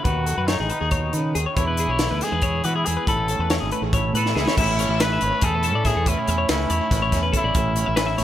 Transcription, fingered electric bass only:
0.05 0.34 D#2 medium
0.38 0.57 F#2 medium
0.60 0.69 A1 medium
0.81 1.10 D#2 medium
1.13 1.32 D#3 medium
1.35 1.45 D#2 medium
1.57 1.85 E2 medium
1.88 2.07 B1 medium
2.11 2.20 D2 medium
2.32 2.60 E2 medium
2.64 2.83 E3 medium
2.87 2.96 E2 medium
3.08 3.35 A1 medium
3.39 3.58 E2 medium
3.62 3.71 G#1 medium
3.82 4.10 A1 medium
4.13 4.32 A2 medium
4.35 4.45 C#2 medium
4.57 4.85 A1 medium
4.89 5.17 A1 medium
5.22 5.31 G#1 medium
5.42 5.75 E2 medium
5.75 5.93 A2 medium
5.96 6.14 E2 medium
6.28 6.46 E2 loud
6.49 6.67 C#2 medium
6.70 6.79 E2 medium
6.91 7.09 A1 loud
7.12 7.31 E2 medium
7.44 7.53 A1 medium
7.55 7.83 A1 medium
7.88 8.15 A1 medium
8.18 8.23 G#1 medium

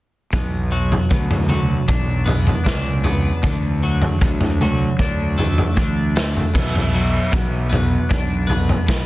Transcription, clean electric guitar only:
0.33 1.09 B2 medium
0.72 1.48 F#3 medium
1.10 3.05 B2 medium
1.49 3.83 F#3 medium
1.88 2.64 D4 medium
2.26 3.03 B3 medium
2.64 5.01 D4 medium
3.04 3.43 B3 medium
3.43 4.20 D3 medium
3.83 4.61 F#3 medium
4.21 6.15 D3 medium
4.62 6.55 F#3 medium
5.01 5.76 D4 medium
5.38 6.15 A3 medium
5.77 6.54 D4 medium
6.16 6.55 A3 medium
6.54 7.31 B2 medium
6.94 8.88 F#3 medium
7.32 8.86 B2 medium
7.70 8.46 B3 medium
8.09 9.05 D4 medium
8.47 9.05 B3 medium
8.87 9.05 B2 medium

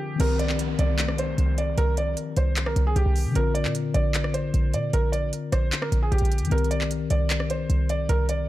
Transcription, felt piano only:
0.00 0.17 G4 medium
0.20 0.36 A#4 loud
0.39 0.55 D5 medium
0.79 1.16 D5 medium
1.19 1.56 C5 medium
1.58 1.74 D5 medium
1.78 1.93 A#4 loud
1.98 2.13 D5 medium
2.37 2.65 C5 medium
2.67 2.82 A#4 medium
2.87 2.94 G#4 medium
2.96 3.33 G4 medium
3.36 3.51 A#4 loud
3.55 3.70 D5 medium
3.94 4.32 D5 medium
4.34 4.71 C5 medium
4.74 4.89 D5 medium
4.94 5.09 A#4 loud
5.12 5.28 D5 medium
5.52 5.80 C5 medium
5.82 5.97 A#4 medium
6.03 6.10 G#4 medium
6.12 6.49 G4 medium
6.52 6.67 A#4 loud
6.71 6.86 D5 medium
7.11 7.48 D5 medium
7.50 7.87 C5 medium
7.90 8.05 D5 medium
8.09 8.25 A#4 loud
8.29 8.45 D5 medium

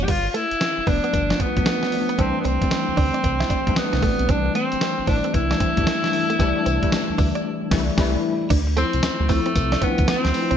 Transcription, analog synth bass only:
0.08 0.29 G1 loud
0.51 0.55 F1 soft
0.78 0.81 F1 medium
0.87 1.00 F1 medium
1.14 1.34 G1 loud
1.57 1.64 B1 medium
2.19 2.32 C2 loud
2.45 2.58 C2 medium
2.88 2.92 D2 medium
2.98 3.11 D2 medium
3.24 3.45 C2 loud
3.67 3.75 C2 medium
3.93 4.01 C2 medium
4.03 4.16 A1 loud
4.20 4.27 B1 medium
4.29 4.50 C2 loud
4.73 4.76 A1 soft
4.99 5.02 A1 soft
5.08 5.21 A1 medium
5.34 5.55 C2 loud
5.78 5.85 E2 medium
6.40 6.53 C2 loud
6.66 6.79 C2 medium
7.10 7.13 D2 soft
7.19 7.32 D2 medium
7.72 7.91 C2 loud
7.98 8.17 C2 loud
8.50 8.84 D2 loud
8.94 9.01 C2 medium
9.04 9.10 D2 soft
9.20 9.41 D2 loud
9.56 9.76 C2 loud
9.99 10.06 D2 medium
10.08 10.15 D2 soft
10.25 10.32 D2 medium
10.51 10.56 C2 medium

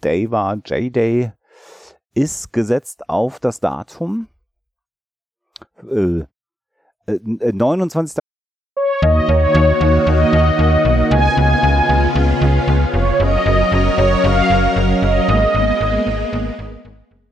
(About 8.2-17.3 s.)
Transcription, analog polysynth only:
8.77 9.01 C#5 medium
9.03 9.29 D#5 medium
9.29 10.09 C#5 medium
10.07 11.07 D#5 loud
11.11 11.36 G#5 loud
11.38 12.38 G#5 loud
12.94 13.21 C#5 medium
13.20 14.00 D#5 loud
13.98 14.25 C#5 medium
14.24 14.73 F5 loud
15.02 17.07 D#5 loud

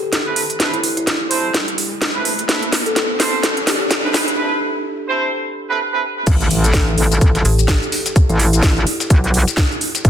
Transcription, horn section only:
0.26 0.43 C4 medium
0.26 0.43 E4 medium
0.26 0.43 A4 medium
0.26 0.43 B4 medium
0.60 0.78 C4 medium
0.60 0.78 E4 medium
0.60 0.78 A4 medium
0.60 0.78 B4 medium
1.31 1.49 C4 medium
1.31 1.49 E4 medium
1.31 1.49 A4 medium
1.31 1.49 C5 loud
2.15 2.32 C4 medium
2.15 2.32 E4 medium
2.15 2.32 A4 medium
2.15 2.32 B4 medium
2.49 2.67 C4 medium
2.49 2.67 E4 medium
2.49 2.67 A4 medium
2.49 2.67 B4 medium
3.20 3.38 C4 medium
3.20 3.38 E4 medium
3.20 3.38 A4 medium
3.20 3.38 C5 loud
4.04 4.21 C4 medium
4.04 4.21 E4 medium
4.04 4.21 A4 medium
4.04 4.21 B4 medium
4.38 4.56 C4 medium
4.38 4.56 E4 medium
4.38 4.56 A4 medium
4.38 4.56 B4 medium
5.09 5.27 C4 loud
5.09 5.27 E4 medium
5.09 5.27 A4 medium
5.09 5.27 C5 loud
5.70 5.79 C4 medium
5.70 5.79 E4 medium
5.70 5.79 A4 medium
5.70 5.79 B4 loud
5.93 6.02 C4 medium
5.93 6.02 E4 medium
5.93 6.02 A4 medium
5.93 6.02 B4 medium

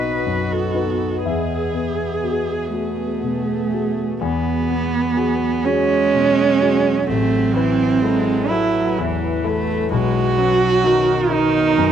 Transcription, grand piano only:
0.00 1.21 B1 soft
0.00 1.28 B3 soft
0.00 0.74 D#4 soft
0.00 0.76 B4 soft
0.00 1.27 C#5 medium
0.00 1.21 D#5 medium
0.26 1.05 F#2 soft
0.74 1.21 D#4 soft
0.74 1.21 B4 soft
1.25 4.16 E2 soft
1.25 3.68 E5 medium
1.73 2.53 B3 soft
2.24 2.69 F#4 soft
2.24 2.69 G#4 soft
2.74 3.19 F#4 soft
2.74 3.19 G#4 soft
3.23 4.02 B2 soft
3.73 4.17 F#4 soft
3.73 4.17 G#4 soft
4.21 7.03 E2 medium
4.70 5.46 B3 soft
5.17 5.60 F#4 soft
5.17 5.60 G#4 soft
5.65 6.08 F#4 soft
5.65 6.09 G#4 soft
6.14 6.89 B2 soft
6.61 7.04 F#4 soft
6.61 7.04 G#4 soft
7.09 9.88 A1 medium
7.56 8.31 B4 soft
8.04 8.47 E4 soft
8.04 8.47 A4 soft
8.51 8.93 E4 soft
8.51 8.94 A4 soft
8.98 9.73 E2 soft
9.44 9.87 E4 soft
9.44 9.87 A4 soft
9.91 11.91 B1 medium
10.38 11.12 C#4 soft
10.84 11.27 D#4 soft
10.84 11.27 F#4 soft
11.30 11.74 D#4 soft
11.30 11.74 F#4 soft
11.78 11.91 F#2 soft

